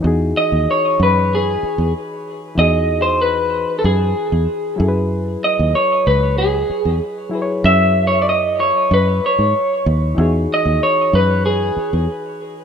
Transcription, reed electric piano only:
\new Staff \with { instrumentName = "Reed electric piano" } { \time 4/4 \key e \major \tempo 4 = 95 <e dis' fis' gis'>1 | <e dis' fis' gis'>2.~ <e dis' fis' gis'>8 <fis e' gis' a' b'>8~ | <fis e' gis' a' b'>2.~ <fis e' gis' a' b'>8 <fis e' gis' b' cis''>8~ | <fis e' gis' b' cis''>2.~ <fis e' gis' b' cis''>8 r8 |
<e dis' fis' gis'>1 | }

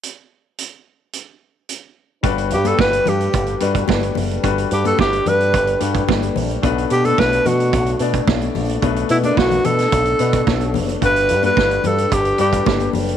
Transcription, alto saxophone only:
\new Staff \with { instrumentName = "Alto saxophone" } { \time 4/4 \key g \major \tempo 4 = 109 r1 | r8 g'16 a'16 b'8 g'4 r4. | r8 g'16 a'16 g'8 b'4 r4. | r8 g'16 a'16 b'8 fis'4 r4. |
r8 e'16 d'16 fis'8 a'2 r8 | b'8. b'8. a'8 g'8 g'4 r8 | }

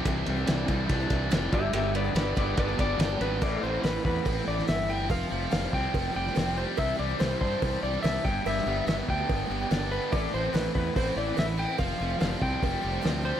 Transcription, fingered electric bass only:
\new Staff \with { instrumentName = "Fingered electric bass" } { \clef bass \time 4/4 \key a \minor \tempo 4 = 143 c,8 c,8 c,8 c,8 c,8 c,8 f,,8 g,,8 | g,,4 g,,8 g,,8 g,,8 g,,8 g,,8 gis,,8 | a,,8 a,,8 a,,8 e,8 a,,8 a,,8 g,,4 | f,,8 f,,8 f,,8 c,8 f,,8 f,,8 f,,4 |
c,8 c,8 c,8 g,8 c,8 c,8 c,8 g,,8 | g,,8 g,,8 g,,8 d,8 g,,8 g,,8 g,,4 | a,,8 a,,8 a,,8 e,8 a,,8 a,,8 a,,4 | f,,8 f,,8 f,,8 c,8 f,,8 f,,8 d,4 | }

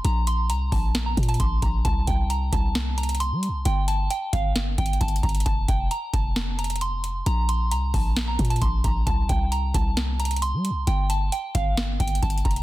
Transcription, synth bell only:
\new Staff \with { instrumentName = "Synth bell" } { \time 4/4 \key c \dorian \tempo 4 = 133 bes''8 c'''8 bes''8 a''8. bes''8 a''16 c'''8 bes''8 | a''8 g''8 bes''8 a''4 bes''8 c'''4 | g''8 a''8 g''8 f''8 r8 g''8 a''8 bes''8 | a''8 g''8 bes''8 a''4 bes''8 c'''4 |
bes''8 c'''8 bes''8 a''8. bes''8 a''16 c'''8 bes''8 | a''8 g''8 bes''8 a''4 bes''8 c'''4 | g''8 a''8 g''8 f''8 r8 g''8 a''8 bes''8 | }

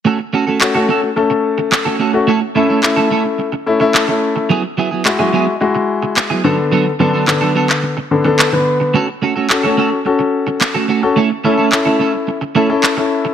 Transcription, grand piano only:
\new Staff \with { instrumentName = "Grand piano" } { \time 4/4 \key fis \minor \tempo 4 = 108 << { r1 | r2. a''4 | r1 | r1 |
r1 | r1 | } \\ { r4 <a cis' fis'>16 <a cis' fis'>8 r16 <a cis' a'>4~ <a cis' a'>16 r8 <a cis' fis'>16 | r8 <a cis' e'>8 <a cis' e'>4~ <a cis' e'>16 r16 <a cis' e'>16 <a cis' e'>8 <a cis' e'>8. | r4 <gis e' fis'>16 <gis e' fis'>8 r16 <gis e' fis'>4~ <gis e' fis'>16 r16 <d b d' a'>8~ | <d b d' a'>16 r16 <d b d' a'>8 <d b d' a'>4~ <d b d' a'>16 r16 <d b d' a'>16 <d b d' a'>8 <d b d' b'>8. |
r4 <cis' fis' a'>16 <cis' fis' a'>8 r16 <cis' fis' a'>4~ <cis' fis' a'>16 r8 <cis' fis' a'>16 | r8 <cis' e' a'>8 <cis' e' a'>4~ <cis' e' a'>16 r16 <cis' e' a'>16 <cis' e' a'>8 <cis' e' a'>8. | } >> }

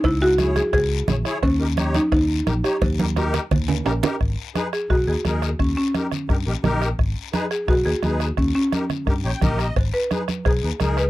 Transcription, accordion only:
\new Staff \with { instrumentName = "Accordion" } { \time 4/4 \key gis \minor \tempo 4 = 173 << { r1 | r1 | r1 | r1 |
r1 | r1 | r2 r8 g''8 dis''4 | r1 | } \\ { r8 <e' gis' e''>8 <e' gis' cis''>8 r4. <e' gis' cis''>8 <e' gis' cis''>8 | r8 <dis' g' ais'>8 <dis' g' cis''>8 r4. <dis' g' ais'>8 <dis' g' cis''>8 | r8 <dis' g' ais'>8 <dis' g' ais'>8 r4. <dis' g' ais'>8 <dis' g' ais'>8 | r4 <dis' gis' b'>8 r8 <dis' gis' b'>8 <dis' gis' b'>8 <dis' gis' ais'>8 r8 |
r4 <dis' g' ais'>8 r8 <dis' g' ais'>8 <dis' g' ais'>8 <dis' g' ais'>8 r8 | r4 <dis' gis' b'>8 r8 <dis' gis' b'>8 <dis' gis' b'>8 <dis' gis' b'>8 r8 | r4 <dis' g' ais'>8 r8 <dis' g' ais'>8 <dis' g' cis''>8 <dis' g' ais'>8 r8 | r4 <dis' gis' b'>8 r8 <dis' gis' b'>8 <dis' gis' b'>8 <dis' gis' ais'>8 r8 | } >> }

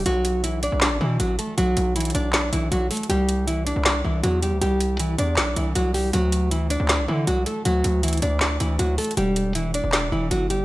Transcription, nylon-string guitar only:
\new Staff \with { instrumentName = "Nylon-string guitar" } { \time 4/4 \key c \lydian \tempo 4 = 158 <fis fis'>4 <e e'>8 <d' d''>8 <d' d''>8 <e e'>8 <fis fis'>8 <a a'>8 | <fis fis'>4 <e e'>8 <d' d''>8 <d' d''>8 <e e'>8 <fis fis'>8 <a a'>8 | <g g'>4 <e e'>8 <d' d''>8 <d' d''>8 <e e'>8 <fis fis'>8 <g g'>8 | <g g'>4 <e e'>8 <d' d''>8 <d' d''>8 <e e'>8 <fis fis'>8 <g g'>8 |
<fis fis'>4 <e e'>8 <d' d''>8 <d' d''>8 <e e'>8 <fis fis'>8 <a a'>8 | <fis fis'>4 <e e'>8 <d' d''>8 <d' d''>8 <e e'>8 <fis fis'>8 <a a'>8 | <g g'>4 <e e'>8 <d' d''>8 <d' d''>8 <e e'>8 <fis fis'>8 <g g'>8 | }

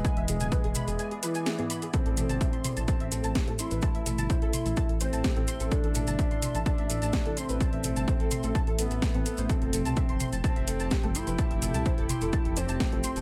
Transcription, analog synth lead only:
\new Staff \with { instrumentName = "Analog synth lead" } { \time 4/4 \key a \minor \tempo 4 = 127 gis2~ gis8 e4. | c'2 c'4. e'8~ | e'2~ e'8 c'4. | d'2 d'4. c'8~ |
c'2~ c'8 b4. | c'2 c'4. e'8~ | e'2~ e'8 c'4. | }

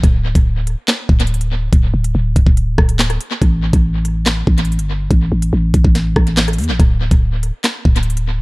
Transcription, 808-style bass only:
\new Staff \with { instrumentName = "808-style bass" } { \clef bass \time 4/4 \key c \mixolydian \tempo 4 = 142 d,,8. d,,4 r8. d,,4. | d,,8 d,,8 d,,8 c,,16 d,,8. d,,4 r8 | a,,8. a,,4.~ a,,16 a,,8. g,,8. | a,,8 a,,8 a,,8 a,,16 a,,8. a,,4 e,16 a,,16 |
d,,8. d,,4 r8. d,,4. | }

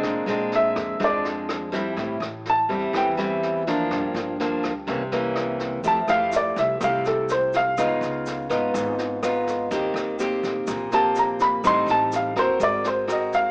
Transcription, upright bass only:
\new Staff \with { instrumentName = "Upright bass" } { \clef bass \time 4/4 \key a \phrygian \tempo 4 = 124 bes,,8 bes,,4 f,8 f,2 | a,,8 a,,4 e,8 e,2 | g,,8 g,,4 d,8 c,2 | f,8 f,4 c,8 c,2 |
cis,8 cis,4 gis,,8 gis,,2 | ees,8 ees,4 bes,,8 bes,,2 | a,,8 a,,4 ees,8 gis,,2 | }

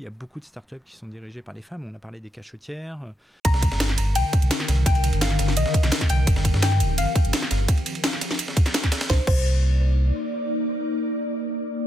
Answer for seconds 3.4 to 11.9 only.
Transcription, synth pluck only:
\new Staff \with { instrumentName = "Synth pluck" } { \time 4/4 \key c \minor \tempo 4 = 170 bes''2 g''2 | g''4 f''4 ees''4. g''8~ | g''4 g''4 f''2~ | f''4 r2. |
c''8 c''2.~ c''8~ | c''1 | }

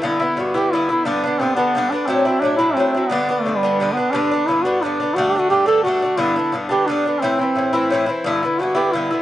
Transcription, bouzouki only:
\new Staff \with { instrumentName = "Bouzouki" } { \time 6/8 \key g \major \tempo 4. = 117 <g, d b e'>8 <d b e'>8 <g, d b e'>8 <g, d b e'>8 <g, d b e'>8 <d b e'>8 | <g, d b d'>8 <d b d'>8 <g, d b d'>8 <g, d b d'>8 <g, d b d'>8 <d b d'>8 | <a, fis d' e'>8 <fis d' e'>8 <a, fis d' e'>8 <a, fis d' e'>8 <a, fis d' e'>8 <fis d' e'>8 | <g, d b d'>8 <d b d'>8 <g, d b d'>8 <g, d b d'>8 <g, d b d'>8 <d b d'>8 |
<g, d b d'>8 <d b d'>8 <g, d b d'>8 <g, d b d'>8 <g, d b d'>8 <d b d'>8 | <g, d a d'>8 <d a d'>8 <g, d a d'>8 <g, d a d'>8 <g, d a d'>8 <d a d'>8 | <g, d b d'>8 <d b d'>8 <g, d b d'>8 <g, d b d'>8 <g, d b d'>8 <d b d'>8 | <a, e c' e'>8 <e c' e'>8 <a, e c' e'>8 <a, e c' e'>8 <a, e c' e'>8 <e c' e'>8 |
<g, d b e'>8 <d b e'>8 <g, d b e'>8 <g, d b e'>8 <g, d b e'>8 <d b e'>8 | }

